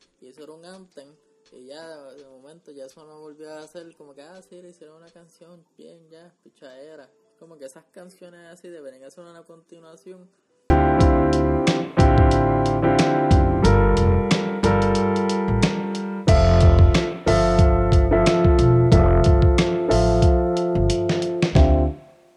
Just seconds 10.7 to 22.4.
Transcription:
10.70 11.54 D2 loud
10.70 10.96 D3 medium
10.70 10.96 C4 medium
10.70 10.96 E4 medium
10.70 10.97 F4 medium
10.70 10.97 G4 loud
10.97 11.76 D3 medium
10.97 11.76 C4 medium
10.97 11.76 E4 medium
10.97 11.77 F4 medium
10.97 11.77 G4 loud
10.97 kick loud
10.97 closed hi-hat medium
11.33 closed hi-hat medium
11.67 cross-stick medium
11.67 snare loud
11.67 closed hi-hat medium
11.97 12.94 A1 medium
11.97 12.75 D3 loud
11.97 12.75 C4 medium
11.97 12.76 E4 medium
11.97 12.76 F4 medium
11.97 12.76 G4 loud
11.97 kick loud
11.97 closed hi-hat medium
12.18 kick loud
12.31 closed hi-hat medium
12.66 closed hi-hat medium
12.82 13.58 D3 medium
12.82 13.58 C4 medium
12.82 13.58 E4 medium
12.82 13.58 F4 medium
12.82 13.58 G4 loud
12.99 cross-stick medium
12.99 snare loud
12.99 closed hi-hat medium
13.31 13.60 F#1 loud
13.31 kick medium
13.31 closed hi-hat medium
13.62 13.93 G1 loud
13.62 14.55 G3 medium
13.62 14.56 F4 medium
13.62 14.56 A4 medium
13.62 14.56 A#4 loud
13.62 closed hi-hat medium
13.97 14.14 F1 medium
13.97 closed hi-hat medium
14.31 cross-stick medium
14.31 snare loud
14.31 closed hi-hat medium
14.63 14.92 G1 medium
14.63 16.17 G3 loud
14.63 16.17 F4 medium
14.63 16.17 A4 medium
14.63 16.18 A#4 loud
14.63 closed hi-hat medium
14.82 closed hi-hat medium
14.95 closed hi-hat medium
15.16 closed hi-hat medium
15.29 closed hi-hat medium
15.48 15.60 A1 medium
15.62 cross-stick medium
15.62 snare loud
15.62 closed hi-hat medium
15.95 closed hi-hat medium
16.27 16.85 F1 loud
16.27 17.05 F3 medium
16.27 17.05 F4 medium
16.27 17.05 A4 medium
16.27 17.06 E5 loud
16.27 kick loud
16.27 closed hi-hat medium
16.27 crash medium
16.60 kick loud
16.60 closed hi-hat medium
16.79 kick medium
16.94 cross-stick medium
16.94 snare loud
16.94 closed hi-hat medium
17.26 18.22 G1 medium
17.26 18.04 F3 loud
17.26 18.04 F4 medium
17.26 18.04 A4 medium
17.26 18.05 E5 loud
17.26 open hi-hat medium
17.59 kick loud
17.59 closed hi-hat medium
17.92 kick medium
17.92 closed hi-hat medium
18.11 18.86 F3 loud
18.11 18.86 F4 medium
18.11 18.86 A4 medium
18.11 18.86 E5 loud
18.26 cross-stick medium
18.26 snare loud
18.26 closed hi-hat medium
18.45 kick medium
18.59 18.87 E1 loud
18.59 closed hi-hat medium
18.91 19.20 F1 loud
18.91 19.84 F3 medium
18.91 19.84 F4 medium
18.91 19.84 A4 medium
18.91 19.84 E5 loud
18.91 kick loud
18.91 closed hi-hat medium
19.24 19.42 G1 medium
19.24 kick loud
19.24 closed hi-hat medium
19.42 kick loud
19.58 cross-stick medium
19.58 snare loud
19.58 closed hi-hat medium
19.88 20.19 A1 medium
19.88 21.43 F3 loud
19.88 21.43 F4 loud
19.88 21.44 A4 medium
19.88 21.44 E5 loud
19.88 open hi-hat medium
20.22 kick medium
20.22 closed hi-hat medium
20.57 closed hi-hat medium
20.75 20.88 G1 medium
20.90 closed hi-hat medium
21.10 snare medium
21.22 closed hi-hat medium
21.43 snare loud
21.55 21.86 D2 loud
21.55 21.81 D3 medium
21.55 21.81 C4 medium
21.55 21.81 F4 medium
21.55 21.81 G4 medium
21.55 21.81 E5 medium
21.55 kick loud
21.55 snare medium

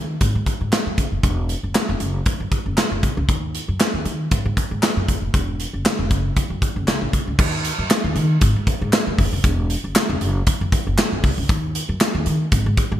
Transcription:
0.00 0.14 D#3 medium
0.21 0.32 G#1 medium
0.21 kick medium
0.21 closed hi-hat medium
0.35 0.44 G#2 medium
0.46 kick medium
0.46 closed hi-hat medium
0.61 0.69 G#2 medium
0.72 snare medium
0.72 clap medium
0.72 closed hi-hat medium
0.86 0.95 F#2 medium
0.98 1.08 F#1 medium
0.98 kick medium
0.98 closed hi-hat medium
1.12 1.20 F1 medium
1.23 1.53 E1 medium
1.23 kick medium
1.23 closed hi-hat medium
1.49 closed hi-hat medium
1.63 1.72 F#1 medium
1.75 snare loud
1.75 clap medium
1.75 closed hi-hat medium
1.89 1.97 E1 loud
2.00 2.19 F#1 medium
2.00 closed hi-hat medium
2.26 kick loud
2.26 closed hi-hat medium
2.40 2.49 F#2 medium
2.52 kick medium
2.52 closed hi-hat medium
2.66 2.74 F#1 medium
2.77 snare medium
2.77 clap medium
2.77 closed hi-hat medium
2.92 3.00 F#1 medium
3.03 3.14 C2 medium
3.03 kick medium
3.03 closed hi-hat medium
3.17 3.26 C#2 medium
3.29 3.58 D#2 medium
3.29 kick loud
3.29 closed hi-hat medium
3.55 closed hi-hat medium
3.68 3.77 F#2 medium
3.80 snare loud
3.80 clap medium
3.80 closed hi-hat medium
3.94 4.02 D#2 medium
4.05 4.24 D#3 loud
4.05 closed hi-hat medium
4.31 4.42 G#1 medium
4.31 kick medium
4.31 closed hi-hat medium
4.45 4.54 G#2 loud
4.57 kick medium
4.57 closed hi-hat medium
4.71 4.80 G#2 medium
4.83 snare medium
4.83 clap medium
4.83 closed hi-hat medium
4.97 5.05 F#2 medium
5.08 5.19 F#1 medium
5.08 kick medium
5.08 closed hi-hat medium
5.22 5.31 F1 medium
5.34 5.64 E1 medium
5.34 kick loud
5.34 closed hi-hat medium
5.60 closed hi-hat medium
5.73 5.82 F#1 medium
5.85 snare loud
5.85 clap medium
5.85 closed hi-hat medium
5.99 6.11 E1 medium
6.11 6.30 F#1 medium
6.11 kick loud
6.11 closed hi-hat medium
6.36 muted upright bass stroke soft
6.36 kick loud
6.36 closed hi-hat medium
6.50 6.59 F#2 medium
6.62 kick loud
6.62 closed hi-hat medium
6.76 6.84 F#1 medium
6.87 6.98 C#2 medium
6.87 snare medium
6.87 clap medium
6.87 closed hi-hat medium
7.02 7.10 A#1 medium
7.13 7.24 C2 medium
7.13 kick medium
7.13 closed hi-hat medium
7.27 7.36 C#2 medium
7.39 7.69 D#2 medium
7.39 kick loud
7.39 crash loud
7.65 closed hi-hat medium
7.79 7.87 F#2 medium
7.90 snare loud
7.90 clap loud
7.90 closed hi-hat medium
8.04 8.13 D#2 loud
8.16 8.35 D#3 loud
8.16 closed hi-hat medium
8.41 8.52 G#1 loud
8.41 kick loud
8.41 closed hi-hat medium
8.56 8.64 G#2 loud
8.67 kick medium
8.67 closed hi-hat medium
8.81 8.90 G#2 loud
8.93 snare loud
8.93 clap medium
8.93 closed hi-hat medium
9.07 9.15 F#2 medium
9.18 9.29 F#1 loud
9.18 kick medium
9.18 open hi-hat medium
9.33 9.41 F1 medium
9.44 9.74 E1 loud
9.44 kick loud
9.44 closed hi-hat medium
9.70 closed hi-hat medium
9.84 9.92 F#1 medium
9.95 snare loud
9.95 clap loud
9.95 closed hi-hat medium
10.09 10.18 E1 loud
10.21 10.40 F#1 medium
10.21 closed hi-hat medium
10.47 kick loud
10.47 closed hi-hat medium
10.61 10.69 F#2 loud
10.72 kick loud
10.72 closed hi-hat medium
10.87 10.95 F#1 medium
10.98 snare loud
10.98 clap medium
10.98 closed hi-hat medium
11.12 11.21 F#1 medium
11.24 11.34 C2 medium
11.24 kick loud
11.24 open hi-hat medium
11.38 11.46 C#2 medium
11.49 11.79 D#2 loud
11.49 kick loud
11.49 closed hi-hat medium
11.75 closed hi-hat medium
11.89 11.97 F#2 medium
12.00 snare loud
12.00 clap loud
12.00 closed hi-hat medium
12.15 12.23 D#2 loud
12.26 12.45 D#3 loud
12.26 closed hi-hat medium
12.52 12.62 G#1 loud
12.52 kick loud
12.52 closed hi-hat medium
12.66 12.74 G#2 loud
12.77 kick loud
12.77 closed hi-hat medium
12.92 12.99 G#2 loud

